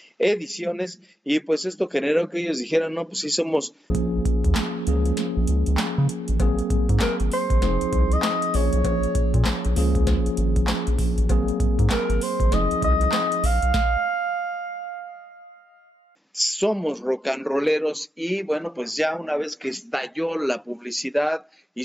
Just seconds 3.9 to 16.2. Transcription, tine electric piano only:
X:1
M:4/4
L:1/8
Q:"Swing 16ths" 1/4=98
K:Bbm
V:1 name="Tine electric piano"
[F,B,DA]3 [=E,F,B,DA]4- [E,F,B,DA] | [G,B,CA]4 [F,CEA]3 [F,B,DA]- | [F,B,DA]3 [F,B,DA]4- [F,B,DA] | [G,B,CA]4 [F,CEA]3 z |
z8 |]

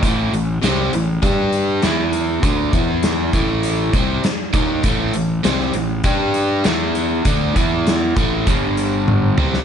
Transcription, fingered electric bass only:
X:1
M:4/4
L:1/8
Q:1/4=100
K:Am
V:1 name="Fingered electric bass" clef=bass
A,,, A,,, C,, A,,, G,,2 E,,2 | D,, E,,2 A,,,2 C,, z ^D,, | A,,, A,,, C,, A,,, G,,2 E,,2 | D,, E,,2 A,,, G,,,3 C,, |]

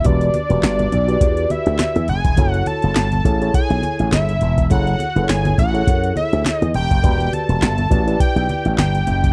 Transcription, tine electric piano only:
X:1
M:4/4
L:1/16
Q:"Swing 16ths" 1/4=103
K:Edor
V:1 name="Tine electric piano"
[FGBd]2 z [FGBd]3 z [FGBd]6 z3 | [EFAc]4- [EFAc] z [E^GAc] [EGAc]6 z3 | [E^GAc]2 z [EGABc]3 z [EGAc]6 z3 | [FGBd]4- [FGBd] z [FGBd] [EGBd]6 z3 |]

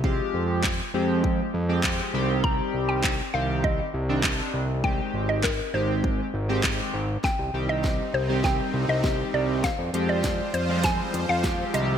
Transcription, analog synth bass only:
X:1
M:4/4
L:1/16
Q:1/4=100
K:Cm
V:1 name="Analog synth bass" clef=bass
C,,2 F,,4 F,,4 F,,4 C,,2- | C,,2 C,,4 C,,4 C,,4 C,,2- | C,,2 A,,,4 A,,,4 A,,,4 A,,,2 | z C,, C,,4 C,,4 C,, C,,3 C,,2- |
C,, F,, F,,4 F,,4 F,, F,,3 C,,2 |]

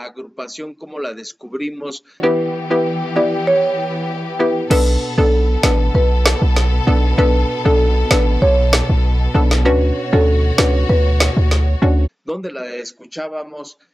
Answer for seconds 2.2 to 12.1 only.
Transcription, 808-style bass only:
X:1
M:4/4
L:1/16
Q:1/4=97
K:Bm
V:1 name="808-style bass" clef=bass
z16 | B,,,2 z B,,,3 A,,,2 B,,,3 B,,,3 B,,,2 | B,,,2 z B,,,3 A,,,2 B,,,3 B,,,3 B,,,2 | D,,2 z D,,3 C,,2 D,,3 D,,3 D,,2 |]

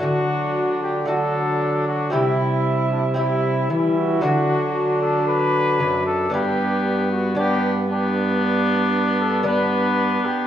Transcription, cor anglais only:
X:1
M:4/4
L:1/8
Q:1/4=114
K:Dmix
V:1 name="Cor anglais"
D4 D4 | E4 E2 E2 | D8 | D3 z D2 D2- |
D4 D4 |]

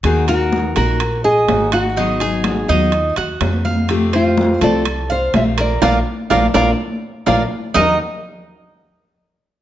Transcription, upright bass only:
X:1
M:4/4
L:1/8
Q:1/4=124
K:Ebm
V:1 name="Upright bass" clef=bass
E,,3 B,,,3 A,,,2- | A,,,3 E,,2 E,, F,,2- | F,,3 =C,,3 B,,,2 | B,,, z B,,, B,,, z2 B,,, z |
E,, z6 z |]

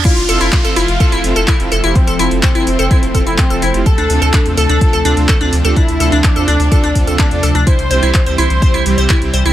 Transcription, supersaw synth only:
X:1
M:4/4
L:1/16
Q:1/4=126
K:F
V:1 name="Supersaw synth"
z2 [CEFA]2 z [CEFA] z2 [CEFA] z [CEFA] [CEFA] z [CEFA] z [CEFG] | z2 [CEFA]2 z [CEFA] z2 [CEFA] z [CEFA] [CEFA] z [CEFA] z [CEFG] | z2 [CDFA]2 z [CDFA] z2 [CDFA] z [CDFA] [CDFA] z [CDFA] z [CDFG] | z2 [CDFA]2 z [CDFA] z2 [CDFA] z [CDFA] [CDFA]2 [CDFA] z2 |
z2 [G,CEG]2 z [G,CEG] z2 [G,CEG] z [G,CEG] [G,CEG] z [G,CEG] z [G,CEG] |]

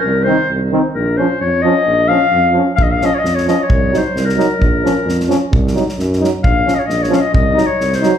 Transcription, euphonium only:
X:1
M:2/4
L:1/8
Q:"Swing 16ths" 1/4=132
K:Bbm
V:1 name="Euphonium" clef=bass
z E, z E, | z F, z F, | z F, z F, | z F, z F, |
z G, z G, | z F, z F, | z G, z G, | z F, z F, |
z G, z G, |]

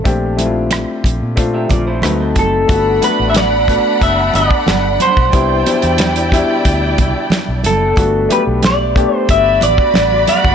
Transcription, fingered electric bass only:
X:1
M:4/4
L:1/16
Q:1/4=91
K:Bblyd
V:1 name="Fingered electric bass" clef=bass
B,,,4- B,,, z B,,, B,,3 B,,,2 D,,2 ^F,,,2 | [K:G] G,,,2 z A,,,4 z F,,,2 G,,, z G,,,2 z B,,, | C,,2 z E,,4 z D,,2 C,, z2 B,,, F,,,2 | G,,,2 z B,,,4 z G,,,2 A,,, z A,,,2 z F,,, |]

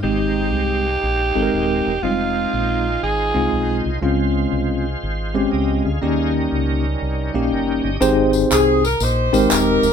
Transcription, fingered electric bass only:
X:1
M:4/4
L:1/8
Q:"Swing" 1/4=120
K:Ab
V:1 name="Fingered electric bass" clef=bass
A,,,2 C,,2 B,,, A,,, E,,, _F,,, | F,,,2 B,,,2 A,,, C,, _C,, =C,, | D,,2 C,,2 A,,,2 D,, =D,, | E,,2 D,,2 C,, B,,, _G,,, =G,,, |
A,,,2 C,,2 B,,, A,,, E,,, _F,,, |]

